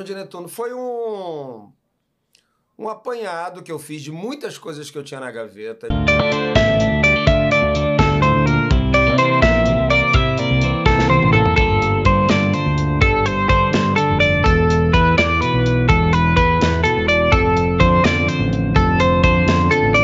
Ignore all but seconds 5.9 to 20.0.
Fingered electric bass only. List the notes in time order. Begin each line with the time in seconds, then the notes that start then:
Already playing: D2
6.20 D3
6.55 A1
6.91 D2
7.27 D3
7.63 D2
7.99 D2
8.36 D2
8.70 C2
9.07 C3
9.42 A#1
9.79 C2
10.14 C3
10.51 C2
10.85 C2
11.22 A1
11.58 G1
12.05 G2
12.30 G2
12.66 D2
13.01 G1
13.49 G2
13.74 G2
14.10 F1
14.46 E1
14.94 E2
15.18 E2
15.54 B1
15.89 E1
16.36 E2
16.62 E2
16.97 E1
17.32 F1
17.80 F2
18.04 F2
18.39 A1
18.76 F1
19.23 F2
19.46 F2
19.83 A1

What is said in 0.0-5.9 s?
de Netuno, foi um, um apanhado que eu fiz de muitas coisas que eu tinha na gaveta